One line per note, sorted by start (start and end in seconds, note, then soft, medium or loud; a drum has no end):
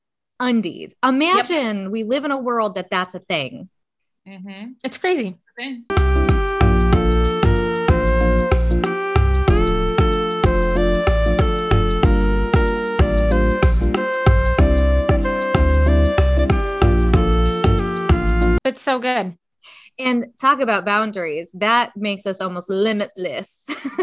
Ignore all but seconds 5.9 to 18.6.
5.90 6.25 G4 loud
5.97 6.22 C2 medium
5.97 finger snap medium
5.97 cross-stick medium
5.97 open hi-hat medium
5.97 shaker medium
6.15 6.37 G3 medium
6.15 6.37 C4 medium
6.15 6.37 D4 medium
6.15 6.37 E4 medium
6.15 shaker soft
6.29 6.95 G4 loud
6.29 finger snap medium
6.29 kick medium
6.29 cross-stick medium
6.29 shaker medium
6.48 shaker soft
6.60 7.27 A#1 loud
6.60 6.90 F3 medium
6.60 6.90 A#3 medium
6.60 6.90 D4 medium
6.60 6.91 F4 loud
6.60 finger snap medium
6.60 cross-stick loud
6.60 mid tom loud
6.79 shaker medium
6.92 7.38 F3 medium
6.92 7.39 A#3 medium
6.92 7.39 D4 medium
6.92 7.39 F4 loud
6.92 7.46 A4 loud
6.92 finger snap medium
6.92 kick loud
6.92 cross-stick medium
6.92 shaker medium
7.11 shaker medium
7.25 open hi-hat soft
7.25 shaker soft
7.43 7.85 F3 medium
7.43 7.85 A#3 medium
7.43 7.85 D4 medium
7.43 7.85 F4 medium
7.43 7.91 A#4 loud
7.43 finger snap medium
7.43 kick loud
7.43 cross-stick medium
7.43 mid tom loud
7.43 shaker medium
7.56 shaker medium
7.75 shaker medium
7.88 8.40 A1 medium
7.88 8.18 F3 medium
7.88 8.18 A#3 medium
7.88 8.18 D4 medium
7.88 8.18 F4 medium
7.88 8.58 C5 loud
7.88 finger snap medium
7.88 kick medium
7.88 cross-stick loud
7.88 shaker medium
8.06 shaker medium
8.20 8.45 F3 medium
8.20 8.45 A#3 medium
8.20 8.45 D4 medium
8.20 8.45 F4 loud
8.20 shaker medium
8.39 shaker soft
8.52 8.78 A#1 loud
8.52 finger snap medium
8.52 cross-stick medium
8.52 open hi-hat medium
8.52 shaker medium
8.70 8.92 F3 medium
8.70 8.92 A#3 medium
8.70 8.92 D4 medium
8.70 8.92 F4 medium
8.70 shaker soft
8.84 9.45 G4 loud
8.84 finger snap medium
8.84 cross-stick medium
8.84 shaker medium
9.03 shaker soft
9.16 9.41 C2 medium
9.16 finger snap medium
9.16 cross-stick loud
9.16 mid tom loud
9.35 shaker medium
9.48 9.88 D1 loud
9.48 9.94 F3 medium
9.48 9.94 A3 medium
9.48 9.94 D4 medium
9.48 9.94 F4 loud
9.48 9.96 A4 loud
9.48 finger snap medium
9.48 kick loud
9.48 cross-stick medium
9.48 shaker medium
9.66 shaker medium
9.98 10.40 F3 medium
9.98 10.40 A3 medium
9.98 10.40 D4 medium
9.98 10.40 F4 medium
9.98 10.41 A4 loud
9.98 finger snap medium
9.98 kick loud
9.98 cross-stick loud
9.98 shaker medium
10.12 shaker medium
10.30 shaker medium
10.43 10.95 F1 medium
10.43 10.73 F3 medium
10.43 10.73 A3 medium
10.43 10.73 D4 medium
10.43 10.74 F4 medium
10.43 10.79 C5 loud
10.43 finger snap medium
10.43 kick medium
10.43 cross-stick loud
10.43 shaker medium
10.62 shaker medium
10.75 11.00 F3 loud
10.75 11.00 A3 medium
10.75 11.00 D4 medium
10.75 11.00 F4 loud
10.75 11.43 D5 loud
10.75 shaker medium
10.94 shaker soft
11.07 11.33 A1 medium
11.07 finger snap medium
11.07 cross-stick loud
11.07 open hi-hat medium
11.07 shaker medium
11.26 11.68 F3 medium
11.26 11.68 A3 medium
11.26 11.68 D4 medium
11.26 11.68 F4 medium
11.26 shaker medium
11.39 12.07 A4 loud
11.39 finger snap medium
11.39 kick medium
11.39 cross-stick medium
11.39 shaker medium
11.58 shaker soft
11.71 11.97 F1 medium
11.71 12.01 F3 medium
11.71 12.01 A3 medium
11.71 12.01 D4 medium
11.71 12.01 F4 medium
11.71 finger snap medium
11.71 cross-stick medium
11.71 mid tom loud
11.90 shaker medium
12.03 12.44 G1 loud
12.03 12.49 G3 medium
12.03 12.49 A#3 medium
12.03 12.49 D4 medium
12.03 12.49 F4 loud
12.03 12.55 A#4 loud
12.03 finger snap medium
12.03 kick loud
12.03 cross-stick medium
12.03 shaker medium
12.22 shaker medium
12.53 12.95 G3 medium
12.53 12.96 A#3 medium
12.53 12.96 D4 medium
12.53 12.96 F4 medium
12.53 13.02 A#4 loud
12.53 finger snap medium
12.53 kick loud
12.53 cross-stick loud
12.53 shaker medium
12.67 shaker medium
12.86 shaker medium
12.99 13.50 A1 loud
12.99 13.29 G3 medium
12.99 13.29 A#3 medium
12.99 13.29 D4 medium
12.99 13.29 F4 medium
12.99 13.34 D5 loud
12.99 finger snap medium
12.99 kick medium
12.99 cross-stick medium
12.99 shaker medium
13.17 shaker medium
13.30 13.55 G3 loud
13.30 13.55 A#3 medium
13.30 13.55 D4 medium
13.30 13.55 F4 loud
13.30 13.69 C5 loud
13.30 shaker medium
13.50 shaker soft
13.63 13.89 A#1 medium
13.63 finger snap medium
13.63 kick loud
13.63 cross-stick medium
13.63 open hi-hat medium
13.63 shaker medium
13.81 14.02 G3 medium
13.81 14.03 A#3 medium
13.81 14.03 D4 medium
13.81 14.03 F4 medium
13.81 shaker medium
13.94 14.62 C5 loud
13.94 finger snap medium
13.94 cross-stick medium
13.94 shaker medium
14.14 shaker soft
14.26 14.52 A#1 medium
14.26 finger snap medium
14.26 kick loud
14.26 cross-stick loud
14.26 mid tom loud
14.45 shaker medium
14.58 14.99 C2 loud
14.58 15.04 G3 loud
14.58 15.04 C4 medium
14.58 15.04 D4 medium
14.58 15.04 E4 loud
14.58 15.10 D5 loud
14.58 finger snap medium
14.58 kick loud
14.58 cross-stick medium
14.58 shaker medium
14.77 shaker medium
15.08 15.51 G3 medium
15.08 15.51 C4 medium
15.08 15.51 D4 medium
15.08 15.51 E4 medium
15.08 15.16 D5 loud
15.08 finger snap medium
15.08 kick loud
15.08 cross-stick loud
15.08 shaker medium
15.22 15.90 C5 loud
15.22 shaker medium
15.41 shaker medium
15.54 16.06 D2 loud
15.54 15.84 G3 medium
15.54 15.84 C4 medium
15.54 15.84 D4 medium
15.54 15.84 E4 medium
15.54 finger snap medium
15.54 kick loud
15.54 cross-stick loud
15.54 shaker medium
15.72 shaker medium
15.86 16.10 G3 medium
15.86 16.10 C4 medium
15.86 16.10 D4 medium
15.86 16.11 E4 loud
15.86 16.38 D5 loud
15.86 shaker medium
16.05 shaker soft
16.18 16.44 C2 medium
16.18 finger snap medium
16.18 cross-stick medium
16.18 open hi-hat medium
16.18 shaker medium
16.36 16.58 G3 medium
16.36 16.58 C4 medium
16.36 16.58 D4 medium
16.36 16.58 E4 medium
16.36 16.44 D5 medium
16.36 shaker soft
16.50 17.11 G4 medium
16.50 finger snap medium
16.50 kick medium
16.50 cross-stick medium
16.50 shaker medium
16.69 shaker soft
16.82 17.48 A#1 loud
16.82 17.12 F3 medium
16.82 17.12 A#3 medium
16.82 17.12 D4 medium
16.82 17.12 F4 loud
16.82 finger snap medium
16.82 cross-stick loud
16.82 mid tom loud
17.01 shaker medium
17.14 17.60 F3 medium
17.14 17.60 A#3 medium
17.14 17.60 D4 medium
17.14 17.60 F4 loud
17.14 17.81 A4 medium
17.14 finger snap medium
17.14 kick loud
17.14 cross-stick medium
17.14 shaker medium
17.32 shaker medium
17.46 open hi-hat medium
17.46 shaker soft
17.64 18.06 F3 medium
17.64 18.06 A#3 medium
17.64 18.06 D4 medium
17.64 18.06 F4 medium
17.64 finger snap medium
17.64 kick loud
17.64 cross-stick loud
17.64 mid tom loud
17.64 shaker medium
17.77 18.13 G4 medium
17.77 shaker medium
17.96 shaker medium
18.09 18.58 A1 medium
18.09 18.39 F3 medium
18.09 18.39 A#3 medium
18.09 18.39 D4 medium
18.09 18.39 F4 medium
18.09 18.58 F4 medium
18.09 finger snap medium
18.09 kick loud
18.09 cross-stick medium
18.09 shaker medium
18.28 shaker medium
18.41 18.58 F3 medium
18.41 18.58 A#3 medium
18.41 18.58 D4 medium
18.41 18.58 F4 loud
18.41 shaker medium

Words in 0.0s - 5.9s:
undies. Imagine we live in a world that that's a thing. Mm-hmm. It's crazy, Thing.